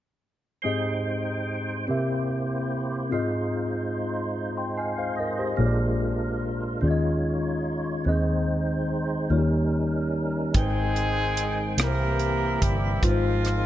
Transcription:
0.62 tine electric piano G#2 C4 G4 G#4 D#5, tonewheel organ G#3 D#4 C5 G5
1.87 tine electric piano C3 C4 G4 A#4 E5, tonewheel organ A#3 E4 G4 C5
3.10 tine electric piano G#2 C4 F4 G#4, tonewheel organ G#3 D#4 F4 C5
3.14 tine electric piano D#5
4.57 tine electric piano G5 C6
4.77 tine electric piano D#5 G#5, tonewheel organ F5
4.98 tine electric piano C5 F5
5.16 tine electric piano A#4 D#5, tonewheel organ D#5
5.39 tine electric piano G4 C5
5.56 fingered electric bass A#1, tine electric piano A#2 A#3 F4 G#4 C#5, tonewheel organ G#3 D4 F4 A#4
5.66 tine electric piano D5
6.81 fingered electric bass D#2, tine electric piano D#3 C#4 F4 G#4 D5, tonewheel organ G#3 D#4 F4 C5
6.87 tonewheel organ C#5, tine electric piano D#5
8.04 fingered electric bass D#2, tine electric piano D#3 C4 D#4 G#4, tonewheel organ G#3 C4 D#4 B4
8.09 tonewheel organ C5, tine electric piano D#5
9.30 fingered electric bass D#2, tine electric piano D#3 A#3 D#4 F4 C#5, tonewheel organ G3 C#4 D#4 A#4
9.38 tine electric piano G4
10.54 fingered electric bass G#1, tine electric piano G#2 G#3 D#4 B4 G5, tonewheel organ D#3 G#3 C4 G5, horn section G#3 C4 D#4 G#4, kick, closed hi-hat
10.63 tine electric piano C5
10.96 closed hi-hat
11.37 closed hi-hat
11.77 fingered electric bass C2, tine electric piano C3 A#3 E4 G4 A#4, horn section A#3 E4 G4 A#4, tonewheel organ C4 G4, cross-stick, closed hi-hat
11.82 tonewheel organ E3 A#3
11.87 tine electric piano C5
12.19 closed hi-hat
12.61 fingered electric bass G1, horn section G3 G4, kick, closed hi-hat
13.02 fingered electric bass G#1, tine electric piano G#2 G#3 D#4 F4 B4, tonewheel organ D#3 G#3 C4 F4, horn section F3 C4 F4, kick, closed hi-hat
13.11 tine electric piano C5
13.45 cross-stick, closed hi-hat

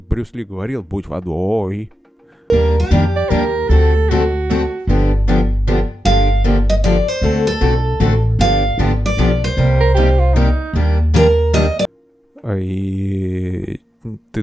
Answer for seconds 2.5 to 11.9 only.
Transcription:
Already playing: steel-string acoustic guitar A#4
2.52 upright bass D#2, steel-string acoustic guitar D#3 G3 A#3 D4 G4
2.80 steel-string acoustic guitar G4
2.91 upright bass F2, steel-string acoustic guitar D#3 G3 A#3 D4 G4
3.16 soprano saxophone D5
3.30 upright bass D#2, steel-string acoustic guitar D#3 G3 A#3 D4 G4, soprano saxophone A#4
3.69 upright bass D2, steel-string acoustic guitar D3 A3 C4 F#4 A4, soprano saxophone A4
4.09 steel-string acoustic guitar D3 A3 C4 F#4 A4, soprano saxophone F#4
4.50 steel-string acoustic guitar D3 A3 C4 F#4 A4
4.87 upright bass G1, steel-string acoustic guitar D3 F3 B3 D4 G4
5.28 steel-string acoustic guitar D3 F3 B3 D4 G4
5.67 steel-string acoustic guitar D3 F3 B3 D4 G4
6.05 upright bass G1, steel-string acoustic guitar D3 F3 A#3 D4 G4 F5
6.44 steel-string acoustic guitar D3 F3 A#3 D4 G4
6.69 steel-string acoustic guitar D#5
6.84 steel-string acoustic guitar D3 F3 A#3 D4 G4 D5
7.08 steel-string acoustic guitar C5
7.22 upright bass D2, steel-string acoustic guitar D3 A3 C4 F#4 A4
7.47 steel-string acoustic guitar A4
7.61 upright bass B1, steel-string acoustic guitar D3 A3 C4 F#4 A4
8.00 upright bass A1, steel-string acoustic guitar D3 A3 C4 F#4 A4
8.39 upright bass G1, steel-string acoustic guitar D3 F3 B3 D4 G4 F5
8.78 upright bass G#1, steel-string acoustic guitar D3 F3 B3 D4 G4
9.06 steel-string acoustic guitar D5
9.17 upright bass B1, steel-string acoustic guitar D3 F3 B3 D4 G4
9.44 steel-string acoustic guitar C5
9.57 upright bass C2, steel-string acoustic guitar C3 G3 A#3 D#4 G4
9.80 soprano saxophone A#4
9.95 steel-string acoustic guitar C3 G3 A#3 D#4 G4, soprano saxophone G4
10.19 soprano saxophone F4
10.34 steel-string acoustic guitar C3 G3 A#3 D#4 G4, soprano saxophone D#4
10.73 upright bass D#2, steel-string acoustic guitar D#3 G3 A#3 D4 G4
11.14 steel-string acoustic guitar D#3 G3 A#3 D4 G4 A#4
11.53 steel-string acoustic guitar D#3 G3 A#3 D4 G4 D#5
11.79 steel-string acoustic guitar D5

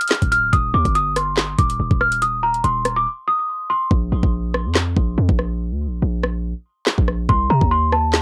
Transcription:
Already playing: celesta F6
0.01 closed hi-hat
0.07 snare, clap, closed hi-hat
0.14 closed hi-hat
0.22 808-style bass D1, kick, closed hi-hat
0.32 celesta F6, closed hi-hat
0.53 808-style bass D#1, celesta D#6, kick, closed hi-hat
0.74 808-style bass D#2, celesta D6
0.85 808-style bass G1, kick, closed hi-hat
0.95 celesta D#6, closed hi-hat
1.16 celesta C6, cross-stick, closed hi-hat
1.37 snare, clap
1.58 808-style bass D#1, celesta D6, kick, closed hi-hat
1.70 closed hi-hat
1.80 808-style bass D#1
1.91 808-style bass D#1, kick
2.01 celesta F6, cross-stick
2.12 closed hi-hat
2.22 celesta D#6, closed hi-hat
2.43 celesta A#5
2.54 closed hi-hat
2.64 808-style bass D#1, celesta C6, closed hi-hat
2.85 cross-stick, closed hi-hat
2.96 celesta D6
3.28 celesta D#6
3.70 celesta C6
3.91 808-style bass A#1, kick
4.12 808-style bass A#1
4.23 808-style bass A#1, kick
4.54 cross-stick
4.66 808-style bass F2
4.75 snare, clap
4.97 808-style bass A#1, kick
5.18 808-style bass F2
5.29 808-style bass A#1, kick
5.39 cross-stick
5.71 808-style bass D2
5.87 808-style bass A#1
6.02 808-style bass A#1
6.23 cross-stick
6.86 snare, clap
6.98 808-style bass A#1, kick
7.08 cross-stick
7.29 808-style bass C2, celesta C6, kick
7.50 808-style bass C3, celesta A#5
7.61 808-style bass D#2, kick
7.71 celesta C6
7.92 celesta A5, cross-stick
8.13 snare, clap

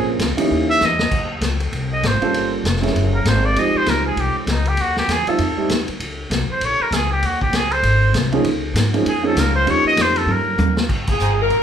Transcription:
Already playing: upright bass A#1, grand piano F3 A#3 C4 C#4 G#4, muted trumpet G#4
0.19 upright bass C#2, snare, hi-hat pedal, ride
0.37 grand piano E3 A#3 C#4 D#4 G4, muted upright bass stroke, ride
0.51 upright bass D#2
0.70 muted trumpet E5
0.80 upright bass E2, snare, hi-hat pedal
0.85 muted trumpet D#5
0.99 snare
1.11 upright bass D#2, kick, crash
1.41 upright bass C#2, snare, hi-hat pedal, ride
1.60 ride
1.72 upright bass C2, ride
1.93 muted trumpet D#5
2.03 upright bass G#1, muted trumpet C5, snare, hi-hat pedal, ride
2.21 grand piano G3 A#3 C#4 F4 A4, muted upright bass stroke, ride
2.33 upright bass G1, ride
2.64 upright bass F1, snare, hi-hat pedal, ride
2.76 snare
2.81 grand piano F#3 A#3 C#4 E4 G#4, ride
2.87 snare
2.95 upright bass F#1, ride
3.15 muted trumpet A#4
3.25 upright bass G#1, muted trumpet C5, snare, hi-hat pedal, ride
3.45 muted trumpet D5
3.55 upright bass F2, grand piano F3 G#3 C4 D#4 G4, muted trumpet D#5, ride
3.74 muted trumpet C5, muted upright bass stroke
3.86 upright bass C#2, muted trumpet A#4, snare, hi-hat pedal, ride
4.06 muted trumpet G#4
4.16 upright bass C2, ride
4.20 muted trumpet G4
4.35 muted trumpet C4, muted upright bass stroke
4.47 upright bass C#2, snare, hi-hat pedal, ride
4.51 muted trumpet D#4
4.65 muted trumpet G4, ride
4.77 upright bass D#2, ride
4.81 muted trumpet F#4
4.96 muted trumpet G4, snare
5.07 upright bass E2, snare, hi-hat pedal, ride
5.12 muted trumpet G#4
5.26 grand piano G3 A3 C4 D#4 F4, muted trumpet A4, muted upright bass stroke, ride
5.38 upright bass F2, ride
5.56 grand piano G3 A3 C4 D#4 G4, muted upright bass stroke
5.69 upright bass D#2, snare, hi-hat pedal, ride
5.88 muted upright bass stroke, ride
6.00 upright bass C#2, ride
6.30 upright bass C2, snare, hi-hat pedal, ride
6.49 muted trumpet C5, muted upright bass stroke
6.60 upright bass A#1, ride
6.65 muted trumpet C#5
6.80 muted trumpet A#4, muted upright bass stroke
6.91 upright bass C#2, muted trumpet G#4, snare, hi-hat pedal, ride
7.12 muted trumpet G4
7.22 upright bass D#2, muted trumpet F#4, ride
7.41 muted trumpet G4, kick
7.52 upright bass C#2, muted trumpet G#4, snare, hi-hat pedal, ride
7.71 muted trumpet C5, ride
7.83 upright bass G#1, ride
8.13 upright bass C2, snare, hi-hat pedal, ride
8.32 grand piano F3 A#3 C#4 D#4 G#4, ride
8.44 upright bass C#2, ride
8.74 upright bass G#2, snare, hi-hat pedal, ride
8.93 grand piano F3 A#3 C#4 D#4 G#4, ride
9.05 upright bass F2, muted trumpet G#4, ride
9.23 grand piano F3 A#3 C#4 D#4 G#4, muted trumpet A4
9.36 upright bass C#2, muted trumpet A#4, snare, hi-hat pedal, ride
9.55 muted trumpet C5
9.66 upright bass D#2, grand piano F3 A#3 C#4 D#4 G4, muted trumpet C#5, ride
9.84 muted trumpet D#5, muted upright bass stroke
9.97 upright bass F2, snare, hi-hat pedal, ride
10.01 muted trumpet C5
10.16 muted trumpet A4, ride
10.26 upright bass G2, high tom
10.31 muted trumpet A#4
10.58 upright bass D#2, hi-hat pedal, high tom
10.77 snare
10.89 upright bass G#1, kick, crash
11.07 saxophone section G#4, kick, crash
11.19 upright bass G1, trumpet section G#4 C5 G5 A#5, hi-hat pedal
11.42 saxophone section A#4
11.50 upright bass A#1, ride

